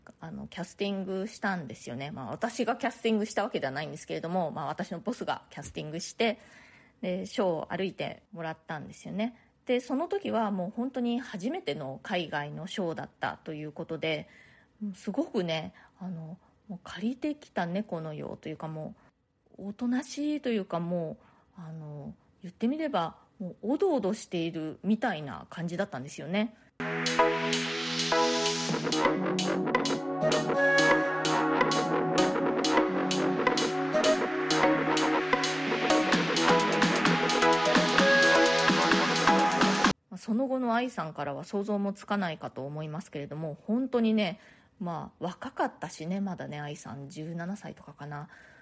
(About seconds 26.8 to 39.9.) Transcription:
Already playing: E3 B3 G#4, riser
27.06 open hi-hat
27.19 E4 G#4 B4
27.53 open hi-hat
27.99 open hi-hat
28.12 E4 G#4 B4
28.46 open hi-hat
28.69 D#1 D#3 C#4 F#4, riser
28.92 D#2, open hi-hat
29.05 D#4 F#4 C#5, cross-stick
29.15 F#1
29.39 open hi-hat
29.62 D#1
29.75 cross-stick
29.85 open hi-hat
30.21 D#1 D#5
30.32 D#5, open hi-hat
30.44 D#1
30.55 C#5
30.78 D#2, open hi-hat
30.91 D#4 F#4 C#5, cross-stick
31.25 D#2, open hi-hat
31.61 D#1, cross-stick
31.71 open hi-hat
31.84 E1
32.18 F#1 D#4 F#4 C#5, open hi-hat
32.31 D#1
32.41 D#1
32.64 D#2, open hi-hat
32.77 D#4 F#4 C#5, cross-stick
32.88 F#1
33.11 open hi-hat
33.34 D#1
33.47 cross-stick
33.57 open hi-hat
33.93 D#1 D#5
34.04 D#5, open hi-hat
34.16 D#1
34.50 D#2, open hi-hat
34.63 D#4 F#4 C#5, cross-stick
34.74 D#1
34.86 D#2
34.97 open hi-hat
35.33 cross-stick
35.44 open hi-hat
35.67 D#1
35.90 D#4 F#4 C#5, open hi-hat
36.03 F#1
36.13 E1 E3 B3 G#4, snare, closed hi-hat
36.36 E2, open hi-hat
36.49 E4 G#4 B4, snare, closed hi-hat
36.60 G#1, closed hi-hat
36.72 closed hi-hat
36.83 snare, open hi-hat
36.96 closed hi-hat
37.06 E1, snare, closed hi-hat
37.29 open hi-hat
37.42 E4 G#4 B4, closed hi-hat
37.53 closed hi-hat
37.65 E1 D#5, closed hi-hat
37.76 D#5, snare, open hi-hat
37.89 E1, closed hi-hat
37.99 C#5, snare, closed hi-hat
38.22 E2, open hi-hat
38.35 E4 G#4 B4, closed hi-hat
38.46 closed hi-hat
38.59 closed hi-hat
38.69 E2, snare, open hi-hat
38.82 closed hi-hat
38.92 snare, closed hi-hat
39.05 E1
39.16 open hi-hat
39.28 F#1 E4 G#4 B4, snare, closed hi-hat
39.39 closed hi-hat
39.52 closed hi-hat
39.62 G#1, snare, open hi-hat
39.75 E1, closed hi-hat
39.85 E1, snare, closed hi-hat

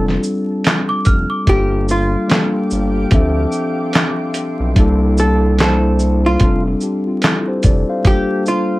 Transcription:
Already playing: F1 G3 C4 D4 F4 A4
0.08 snare
0.23 shaker
0.64 snare, clap, closed hi-hat
0.89 D6
1.05 F1 F6, kick, closed hi-hat, shaker
1.30 D6
1.46 G1 G3 A#3 D4 G4 F5 G5 D6, kick, closed hi-hat
1.50 F4 A4
1.89 F4, shaker
2.28 G3 A#3 D4, snare, closed hi-hat
2.32 F4 A4, clap
2.70 G1, shaker
3.11 D2 E3 C4 D4 F4 E5 C6, kick, closed hi-hat
3.15 F3 A4 E5
3.52 shaker
3.93 snare, clap, closed hi-hat
4.34 closed hi-hat, shaker
4.60 B1
4.75 C2 G3 A#3 D4 E4, kick, closed hi-hat
4.80 A4
5.18 A4, shaker
5.57 G3 A#3 D4, snare, closed hi-hat
5.61 E4 A4 C5, clap
5.99 shaker
6.26 F4
6.39 F1 G3 C4 D4, kick, closed hi-hat
6.43 F4 A4
6.81 D4 G4, shaker
7.07 C4 F4
7.22 E4 A4, snare, clap, closed hi-hat
7.48 G4 C5
7.63 F1 A4 D5, kick, closed hi-hat, shaker
7.89 C5 F5
8.04 G3 A3 D4 G4, kick, closed hi-hat
8.08 A#3 F4 A4
8.46 F4, shaker

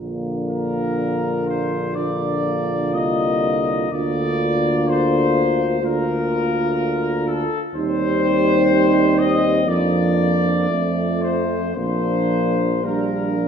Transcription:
Already playing: A#3 F4
0.00 A#1 D3
0.49 A#4
1.47 C5
1.95 D3 A#3 F4 D5
2.93 C2 D#5
3.92 D2 D3 A#3 F4 D5
4.88 C5
5.82 D3 A#3 F4 A#4
7.28 A4
7.74 D#2 G3 C4 D#4 C5
9.18 D#5
9.67 F2 F3 A#3 D4 D5
10.69 F2 F3 A3 C4
11.21 C5
11.75 A#1 F3 A#3 D4 C5
12.83 G3 A#3 D4 A#4
13.38 F3

